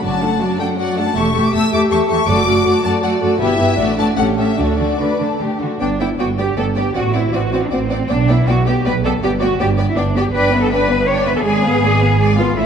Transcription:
0.03 F#1 F#2 F#3 F#4 D5 A5
0.22 A3 D4 A4 F#5
0.40 F#3 F#4 D5
0.59 A3 D4 A4 F#5 G5
0.78 F#3 F#4 D5 F#5
0.97 A3 D4 A4 F#5 A5
1.15 E1 E2 A3 G4 A4 E5 C#6
1.33 E2 A3 G4 A4 E5
1.45 D6
1.53 E2 A3 G4 A4 E5 E6
1.72 E2 A3 G4 A4 E5 D6
1.91 E2 A3 G4 A4 E5 C#6
2.09 E2 A3 G4 A4 E5 C#6
2.27 F#1 F#2 A3 F#4 A4 D5 D6
2.47 F#2 A3 F#4 A4 D5
2.65 F#2 A3 F#4 A4 D5
2.84 F#2 A3 F#4 A4 D5 A5
3.03 F#2 A3 F#4 A4 D5 F#5
3.22 F#2 A3 F#4 A4 D5
3.41 G1 G2 B3 E4 G4 B4 E5
3.60 G2 B3 E4 G4 B4
3.78 A1 A2 A3 D4 F#4 D5
3.97 A2 A3 D4 F#4 D5 A5
4.18 A1 A2 A3 C#4 G4 A4 F#5
4.38 A2 A3 C#4 G4 A4 E5
4.58 D2 D3 A3 D4 F#4 A4 D5
4.67 C#5
4.74 D5
4.79 D3 A3 D4 F#4 A4
4.99 D3 A3 D4 B4
5.20 D3 A3 D4 A4
5.40 D3 A3 D4 G4
5.61 D3 A3 D4 F#4
5.80 G1 B3 D4 D5 G5
6.00 B3 E4 D5 G5
6.19 G1 B3 F#4 D5 G5
6.38 B3 G4 D5 G5
6.57 G1 B3 A4 D5 G5
6.76 B3 G4 D5 G5
6.95 A1 C4 F#4 D5 F#5
7.13 C4 E4 D5 F#5
7.33 A1 C4 F#4 D5 F#5
7.52 C4 D5 F#5
7.64 D4
7.71 A1 C4 D5 F#5
7.90 C4 D5 F#5
8.09 B1 B3 D4 D5 G5
8.29 B3 E4 D5 G5
8.48 B1 B3 F#4 D5 G5
8.67 B3 G4 D5 G5
8.85 B1 B3 B4 D5 G5
9.04 B3 A4 D5 G5
9.23 G1 B3 G4 D5 G5
9.41 B3 F#4 D5 G5
9.60 G1 B3 G4 D5 G5
9.78 B3 D5 G5
9.89 E4
9.96 G1 B3 D4 D5 G5
10.16 B3 G4 D5 G5
10.34 G1 D4 B4 D5 G5
10.53 B3 B4 E5
10.62 A4
10.71 D4 B4 D5 G5
10.90 B3 B4 E5
11.08 D4 C#5 D5 G5
11.27 B3 B4 E5
11.36 A4
11.45 G#1 G#3 G#4 D5 G#5
11.64 B3 B4 F5
11.83 G#3 D5 G#5
12.01 B3 B4 F5
12.20 G#3 D5 G#5
12.37 B3 F4 B4 F5
12.56 A1 A3 E4 C#5 E5

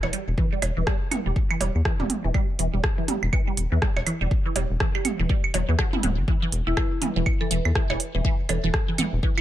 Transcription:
0.03 E1 E3, percussion blips, claves
0.13 G3, open hi-hat
0.28 E1
0.38 E3, kick
0.52 G3
0.62 E1, open hi-hat, percussion blips, high woodblock
0.77 E1 E3
0.87 G3, kick, cross-stick
1.11 E3, open hi-hat, mid tom, claves
1.26 E1 G3
1.36 kick
1.51 E3, claves, high woodblock
1.61 E1 G3, open hi-hat, percussion blips
1.75 E2
1.85 E3, kick, cross-stick
2.00 E1 G3, mid tom
2.10 open hi-hat, mid tom
2.24 E1 E3
2.34 G3, kick, high woodblock
2.59 E1 E3, open hi-hat
2.74 E1 G3
2.84 kick, cross-stick
2.98 E3
3.08 G3, open hi-hat, mid tom
3.23 E1, high woodblock
3.33 E3, kick, claves
3.47 G3
3.57 E1, open hi-hat
3.72 E2 E3
3.82 G3, kick, cross-stick
3.96 E1, percussion blips, claves
4.06 E3, open hi-hat, high woodblock
4.21 E1 G3
4.31 kick
4.46 E3
4.56 E1 G3, open hi-hat, percussion blips
4.70 E1
4.80 E3, kick, cross-stick
4.95 G3, high woodblock
5.05 open hi-hat, mid tom, claves
5.19 E1 E3
5.29 G3, kick
5.44 claves
5.54 E1 F#3, open hi-hat, percussion blips
5.69 E2 E3
5.79 F#3, kick, cross-stick, high woodblock
5.93 E4, mid tom
6.03 D1 F#3, open hi-hat, mid tom
6.18 G1
6.28 E3, kick
6.42 E3
6.52 E1, open hi-hat
6.67 E1 E3 E4
6.77 E3 E4, kick, cross-stick, high woodblock
7.02 E3, open hi-hat, mid tom
7.16 E1 E3
7.26 kick, claves
7.41 E3 A4
7.51 E1 E3, open hi-hat
7.65 E2, high woodblock
7.75 E3, kick, cross-stick
7.90 E1 E3, percussion blips, claves
8.00 open hi-hat
8.15 E1 E3
8.25 E3, kick
8.49 E1 E3 A4, open hi-hat, percussion blips, high woodblock
8.64 E1 E3 A4
8.74 kick, cross-stick
8.88 E3
8.98 E3, open hi-hat, mid tom, claves
9.13 E1
9.23 E3, kick

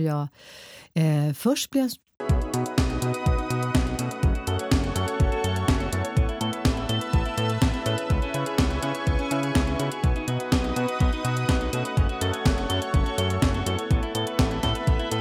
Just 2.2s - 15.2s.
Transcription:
Already playing: B3 D#4 F#4 B4
2.29 B1 B3 B4 D#5 F#5 D#6, kick, closed hi-hat
2.41 D#4, closed hi-hat
2.54 B2 B3 D#4 F#4 B4, closed hi-hat
2.66 B4, closed hi-hat
2.78 B1 B3, kick, snare, closed hi-hat
2.90 D#4, closed hi-hat
3.02 B2 B3 D#4 F#4 B4, closed hi-hat
3.14 B4, closed hi-hat
3.26 B1 B3, kick, closed hi-hat
3.38 D#4, closed hi-hat
3.50 B2 B3 D#4 F#4 B4, closed hi-hat
3.62 B4, closed hi-hat
3.75 B1 B3, kick, snare, closed hi-hat
3.87 D#4, closed hi-hat
3.99 B2 A3 C#4 F#4 A4, closed hi-hat
4.11 B4, closed hi-hat
4.23 F#1 C#4 A4 C#5 C#6, kick, closed hi-hat
4.35 F#4, closed hi-hat
4.47 F#2 A3 C#4 F#4 A4, closed hi-hat
4.59 C#5, closed hi-hat
4.71 F#1 C#4, kick, snare, closed hi-hat
4.83 F#4, closed hi-hat
4.96 F#2 A3 C#4 F#4 A4, closed hi-hat
5.08 C#5, closed hi-hat
5.20 F#1 C#4, kick, closed hi-hat
5.32 F#4, closed hi-hat
5.44 F#2 A3 C#4 F#4 A4, closed hi-hat
5.56 C#5, closed hi-hat
5.68 F#1 C#4, kick, snare, closed hi-hat
5.80 F#4, closed hi-hat
5.92 F#2 A3 B3 E4 A4, closed hi-hat
6.04 C#5, closed hi-hat
6.16 A1 B3 B4 E5 A5 E6, kick, closed hi-hat
6.29 E4, closed hi-hat
6.41 A2 A3 B3 E4 A4, closed hi-hat
6.53 B4, closed hi-hat
6.65 A1 B3, kick, snare, closed hi-hat
6.77 E4, closed hi-hat
6.89 A2 A3 B3 E4 A4, closed hi-hat
7.01 B4, closed hi-hat
7.13 A1 B3, kick, closed hi-hat
7.26 E4, closed hi-hat
7.37 A2 A3 B3 E4 A4, closed hi-hat
7.50 B4, closed hi-hat
7.62 A1 B3, kick, snare, closed hi-hat
7.74 A3 B3 E4 A4, closed hi-hat
7.86 A2 C#4 E4 G#4 A4 B4, closed hi-hat
7.98 B4, closed hi-hat
8.10 C#2 B3 G#5 C#6, kick, closed hi-hat
8.22 C#4, closed hi-hat
8.34 C#3 C#4 E4 G#4 B4, closed hi-hat
8.46 G#4, closed hi-hat
8.58 C#2 B3, kick, snare, closed hi-hat
8.70 C#4, closed hi-hat
8.83 C#3 C#4 E4 G#4 B4, closed hi-hat
8.95 G#4, closed hi-hat
9.07 C#2 B3, kick, closed hi-hat
9.19 C#4, closed hi-hat
9.31 C#3 C#4 E4 G#4 B4, closed hi-hat
9.43 G#4, closed hi-hat
9.55 C#2 B3, kick, snare, closed hi-hat
9.67 C#4, closed hi-hat
9.79 C#3 B3 D#4 E4 F#4 B4, closed hi-hat
9.92 G#4, closed hi-hat
10.04 B1 B3 B4 D#5 F#5 D#6, kick, closed hi-hat
10.16 D#4, closed hi-hat
10.28 B2 B3 D#4 F#4 B4, closed hi-hat
10.40 B4, closed hi-hat
10.52 B1 B3, kick, snare, closed hi-hat
10.64 D#4, closed hi-hat
10.76 B2 B3 D#4 F#4 B4, closed hi-hat
10.88 B4, closed hi-hat
11.00 B1 B3, kick, closed hi-hat
11.13 D#4, closed hi-hat
11.25 B2 B3 D#4 F#4 B4, closed hi-hat
11.37 B4, closed hi-hat
11.49 B1 B3, kick, snare, closed hi-hat
11.61 D#4, closed hi-hat
11.73 B2 A3 C#4 F#4 A4, closed hi-hat
11.85 B4, closed hi-hat
11.97 F#1 C#4 A4 C#5 C#6, kick, closed hi-hat
12.09 F#4, closed hi-hat
12.21 F#2 A3 C#4 F#4 A4, closed hi-hat
12.33 C#5, closed hi-hat
12.45 F#1 C#4, kick, snare, closed hi-hat
12.58 F#4, closed hi-hat
12.70 F#2 A3 C#4 F#4 A4, closed hi-hat
12.82 C#5, closed hi-hat
12.94 F#1 C#4, kick, closed hi-hat
13.06 F#4, closed hi-hat
13.18 F#2 A3 C#4 F#4 A4, closed hi-hat
13.30 C#5, closed hi-hat
13.42 F#1 C#4, kick, snare, closed hi-hat
13.54 F#4, closed hi-hat
13.66 F#2 A3 B3 E4 A4, closed hi-hat
13.79 C#5, closed hi-hat
13.90 A1 B3 B4 E5 B5, kick, closed hi-hat
14.03 E4, closed hi-hat
14.15 A2 A3 B3 E4 A4, closed hi-hat
14.27 B4, closed hi-hat
14.39 A1 B3, kick, snare, closed hi-hat
14.51 E4, closed hi-hat
14.63 A2 A3 B3 E4 A4, kick, snare, closed hi-hat
14.75 B4, closed hi-hat
14.87 A1 B3, kick, closed hi-hat
14.99 E4, closed hi-hat
15.11 A2 A3 B3 E4 A4, closed hi-hat

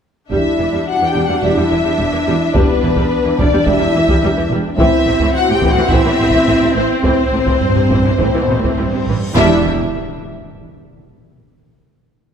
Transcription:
0.31 E1 E2 G3 D4 E4 E5, taiko
0.59 E1 E2 E3
0.72 E2 G3
0.88 F#4 F#5
1.01 E2 E3
1.06 G4 G5
1.14 E1 E2 G3
1.26 E2 G3 F#4 F#5
1.42 E1 E2 G3 D4 E5
1.48 E4
1.56 E2 G3
1.70 E1 E2 E3
1.84 E2 G3
1.99 E1 E2 G3
2.13 E2 E3
2.27 E1 E2 G3
2.53 E1 E2 G3 D4 B4, taiko
2.58 B3 B4
2.83 E1 E2 E3
2.96 E2 G3, taiko
3.25 E2 E3
3.38 E1 E2 G3 D4 D5, taiko
3.52 E2 G3
3.66 E1 E2 G3 D4 E4 E5, taiko
3.80 E2 G3
3.95 E1 E2 E3
4.08 E2 G3, taiko
4.22 E1 E2 G3
4.36 E2 E3
4.49 E1 E2 G3
4.77 A1 A2 E3 C4 E4 E5, taiko
5.06 A1 A2 C3
5.20 A2 E3, taiko
5.33 F#4 F#5
5.49 A2 C3 G4
5.53 G5
5.61 A1 A2 E3, taiko
5.71 F#4 F#5
5.75 A2 E3
5.88 A1 A2 E3 C4 E4 E5, taiko
6.05 A2 E3
6.19 A1 A2 C3
6.31 A2 E3, taiko
6.47 A1 A2 E3
6.61 A2 C3
6.73 A1 A2 E3 C4 C5
7.02 A1 A2 E3 C4 C5, taiko, reverse cymbal
7.32 A1 A2 C3
7.47 A2 E3, taiko
7.60 G2, taiko low-mid
7.75 C3, taiko low-mid
7.89 A1 E3, taiko
8.05 E3, taiko low-mid
8.19 A1 A2 E3 C4, taiko
8.35 E3
8.39 B2
8.48 A1 C3, taiko low-mid
8.58 A2
8.63 E3, taiko
8.78 A1 G2 E3
8.94 C3
9.08 A1 E3
9.34 E1 E2 G3 D4 E4 E5, impact

